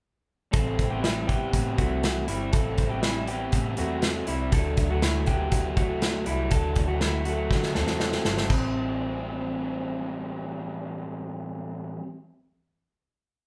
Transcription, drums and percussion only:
0.53 kick, closed hi-hat
0.79 kick, closed hi-hat
1.04 snare, closed hi-hat
1.29 kick, closed hi-hat
1.53 kick, closed hi-hat
1.78 kick, closed hi-hat
2.03 snare, closed hi-hat
2.28 closed hi-hat
2.53 kick, closed hi-hat
2.78 kick, closed hi-hat
3.03 snare, closed hi-hat
3.27 closed hi-hat
3.52 kick, closed hi-hat
3.77 closed hi-hat
4.02 snare, closed hi-hat
4.27 closed hi-hat
4.52 kick, closed hi-hat
4.77 kick, closed hi-hat
5.02 snare, closed hi-hat
5.26 kick, closed hi-hat
5.52 kick, closed hi-hat
5.77 kick, closed hi-hat
6.02 snare, closed hi-hat
6.26 closed hi-hat
6.51 kick, closed hi-hat
6.76 kick, closed hi-hat
7.01 snare, closed hi-hat
7.25 closed hi-hat
7.51 kick, snare
7.63 snare
7.75 snare
7.87 snare
8.00 snare
8.12 snare
8.25 snare
8.38 snare
8.50 kick, splash

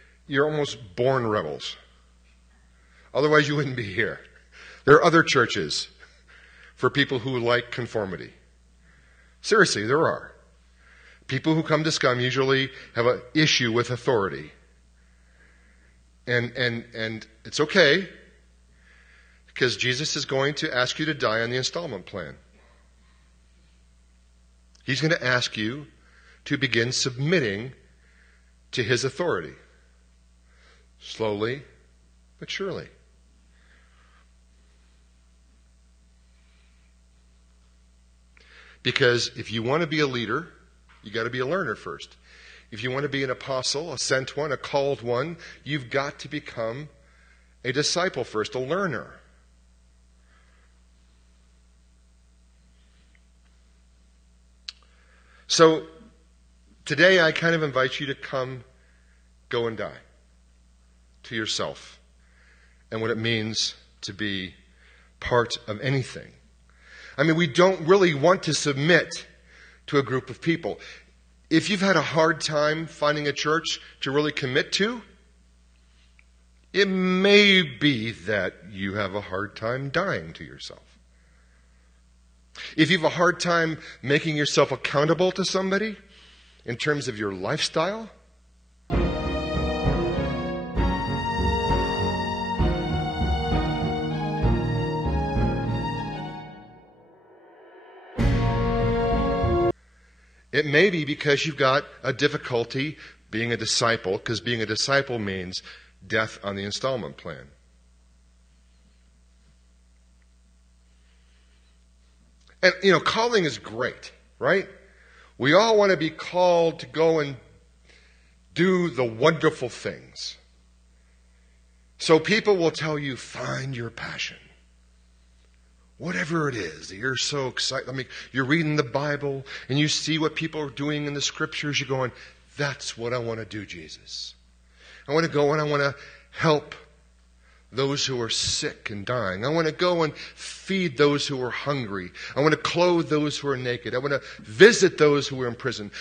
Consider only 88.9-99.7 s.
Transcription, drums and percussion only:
88.93 taiko
89.54 taiko low
89.85 taiko
90.77 taiko
91.38 taiko low
91.69 taiko
92.59 taiko
93.21 taiko low
93.51 taiko
94.43 taiko
95.05 taiko low
95.36 taiko
98.19 concert bass drum, taiko, crash
99.12 taiko
99.43 taiko low-mid

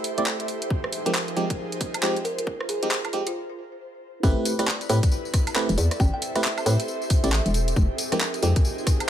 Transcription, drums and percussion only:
0.04 open hi-hat
0.18 closed hi-hat
0.26 clap
0.40 closed hi-hat
0.48 open hi-hat
0.62 closed hi-hat
0.70 kick
0.84 cross-stick
0.92 open hi-hat
1.06 closed hi-hat
1.15 clap
1.28 closed hi-hat
1.37 open hi-hat
1.50 kick, closed hi-hat
1.72 closed hi-hat
1.81 kick, open hi-hat
1.94 closed hi-hat, high woodblock
2.03 clap
2.16 closed hi-hat
2.25 open hi-hat
2.38 closed hi-hat
2.47 kick
2.60 cross-stick
2.69 open hi-hat
2.83 closed hi-hat
2.91 clap
3.05 cross-stick, closed hi-hat, high woodblock
3.13 open hi-hat
3.27 closed hi-hat
4.23 kick, tambourine
4.45 open hi-hat, tambourine
4.59 cross-stick, closed hi-hat, tambourine
4.67 clap, tambourine
4.81 closed hi-hat, tambourine
4.89 open hi-hat, tambourine
5.03 kick, closed hi-hat, tambourine
5.12 tambourine
5.25 tambourine
5.34 kick, cross-stick, open hi-hat, tambourine
5.47 closed hi-hat, tambourine, high woodblock
5.56 clap, tambourine
5.69 closed hi-hat, tambourine
5.78 open hi-hat, tambourine
5.91 cross-stick, closed hi-hat, tambourine
6.00 kick, tambourine
6.22 open hi-hat, tambourine
6.36 cross-stick, closed hi-hat, tambourine
6.44 clap, tambourine
6.58 closed hi-hat, tambourine, high woodblock
6.66 open hi-hat, tambourine
6.80 closed hi-hat, tambourine
6.88 tambourine
7.02 tambourine
7.10 kick, open hi-hat, tambourine
7.24 closed hi-hat, tambourine
7.32 clap, tambourine
7.46 closed hi-hat, tambourine
7.54 open hi-hat, tambourine
7.68 closed hi-hat, tambourine
7.76 kick, tambourine
7.98 open hi-hat, tambourine
8.12 cross-stick, closed hi-hat, tambourine
8.21 clap, tambourine
8.34 closed hi-hat, tambourine
8.43 open hi-hat, tambourine
8.56 kick, closed hi-hat, tambourine
8.65 tambourine
8.78 tambourine
8.87 kick, cross-stick, open hi-hat, tambourine
9.00 closed hi-hat, tambourine, high woodblock

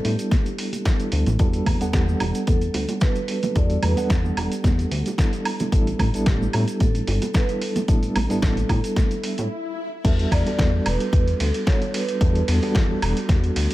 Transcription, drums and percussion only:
0.05 open hi-hat
0.19 closed hi-hat, shaker
0.31 kick, snare, closed hi-hat, high conga, shaker
0.46 closed hi-hat, shaker
0.58 open hi-hat
0.72 closed hi-hat, high conga, shaker
0.85 kick, snare, closed hi-hat, shaker
1.00 closed hi-hat, shaker
1.12 open hi-hat
1.26 closed hi-hat, high conga, low conga, shaker
1.39 kick, closed hi-hat, shaker
1.53 closed hi-hat, shaker
1.66 kick, open hi-hat, high conga, high woodblock
1.81 closed hi-hat, shaker
1.93 kick, snare, closed hi-hat, shaker
2.08 high conga, shaker
2.20 open hi-hat, high bongo, high woodblock
2.35 closed hi-hat, shaker
2.47 kick, closed hi-hat, high conga, shaker
2.61 closed hi-hat, shaker
2.74 open hi-hat, high bongo
2.88 closed hi-hat, high bongo, high conga, shaker
3.01 kick, snare, closed hi-hat, shaker
3.15 closed hi-hat, shaker
3.28 open hi-hat
3.43 closed hi-hat, high conga, low conga, shaker
3.56 kick, closed hi-hat, shaker
3.70 closed hi-hat, shaker
3.82 open hi-hat, high conga, high woodblock
3.97 open hi-hat, shaker
4.10 kick, snare, closed hi-hat, shaker
4.24 high conga, shaker
4.37 open hi-hat, high bongo, high woodblock
4.52 closed hi-hat, shaker
4.64 kick, snare, closed hi-hat, high conga, shaker
4.79 closed hi-hat, shaker
4.91 open hi-hat
5.06 closed hi-hat, high bongo, high conga, shaker
5.18 kick, snare, closed hi-hat, shaker
5.33 closed hi-hat, shaker
5.45 open hi-hat, high woodblock
5.60 closed hi-hat, high conga, low conga, shaker
5.72 kick, closed hi-hat, shaker
5.87 closed hi-hat, shaker
5.99 kick, open hi-hat, high conga, high woodblock
6.14 closed hi-hat, shaker
6.26 kick, snare, closed hi-hat, shaker
6.42 high conga, shaker
6.53 open hi-hat, high bongo, high woodblock
6.68 closed hi-hat, shaker
6.80 kick, closed hi-hat, high conga, shaker
6.95 closed hi-hat, shaker
7.07 open hi-hat, high bongo
7.22 closed hi-hat, high bongo, high conga, shaker
7.34 kick, snare, closed hi-hat, shaker
7.49 closed hi-hat, shaker
7.62 open hi-hat
7.76 closed hi-hat, high conga, low conga, shaker
7.88 kick, closed hi-hat, shaker
8.03 closed hi-hat, shaker
8.16 open hi-hat, high conga, high woodblock
8.30 open hi-hat, shaker
8.42 kick, snare, closed hi-hat, shaker
8.57 closed hi-hat, high conga, shaker
8.69 kick, open hi-hat, high bongo, high woodblock
8.84 closed hi-hat, shaker
8.96 kick, snare, closed hi-hat, high conga, shaker
9.11 closed hi-hat, shaker
9.23 open hi-hat
9.38 closed hi-hat, high bongo, high conga, shaker
10.05 kick, closed hi-hat, crash
10.19 closed hi-hat
10.32 kick, open hi-hat, ride, high woodblock
10.47 closed hi-hat
10.59 kick, snare, closed hi-hat
10.86 open hi-hat, ride, high woodblock
11.00 closed hi-hat
11.13 kick, closed hi-hat
11.28 closed hi-hat
11.40 open hi-hat, ride
11.54 closed hi-hat
11.67 kick, snare, closed hi-hat
11.82 closed hi-hat
11.94 open hi-hat, ride
12.09 closed hi-hat
12.21 kick, closed hi-hat
12.35 closed hi-hat
12.48 open hi-hat, ride
12.63 open hi-hat
12.75 kick, snare, closed hi-hat
13.02 open hi-hat, ride, high woodblock
13.17 closed hi-hat
13.29 kick, snare, closed hi-hat
13.44 closed hi-hat
13.56 open hi-hat, ride
13.71 closed hi-hat

